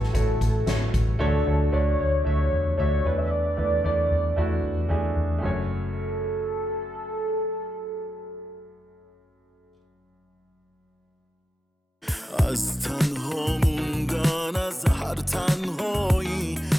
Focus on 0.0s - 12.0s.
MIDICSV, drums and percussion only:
0, 0, Header, 1, 2, 480
1, 0, Start_track
1, 0, Key_signature, 3, "minor"
1, 0, Tempo, 527704
1, 1094, Time_signature, 4, 2, 24, 8
1, 10930, End_track
2, 0, Start_track
2, 0, Title_t, "Drums"
2, 28, Note_on_c, 9, 38, 31
2, 119, Note_off_c, 9, 38, 0
2, 134, Note_on_c, 9, 36, 84
2, 135, Note_on_c, 9, 42, 66
2, 225, Note_off_c, 9, 36, 0
2, 225, Note_off_c, 9, 42, 0
2, 374, Note_on_c, 9, 36, 75
2, 378, Note_on_c, 9, 42, 68
2, 465, Note_off_c, 9, 36, 0
2, 469, Note_off_c, 9, 42, 0
2, 612, Note_on_c, 9, 42, 79
2, 613, Note_on_c, 9, 38, 95
2, 703, Note_off_c, 9, 38, 0
2, 703, Note_off_c, 9, 42, 0
2, 855, Note_on_c, 9, 36, 88
2, 856, Note_on_c, 9, 42, 58
2, 946, Note_off_c, 9, 36, 0
2, 947, Note_off_c, 9, 42, 0
2, 10930, End_track
0, 0, End_of_file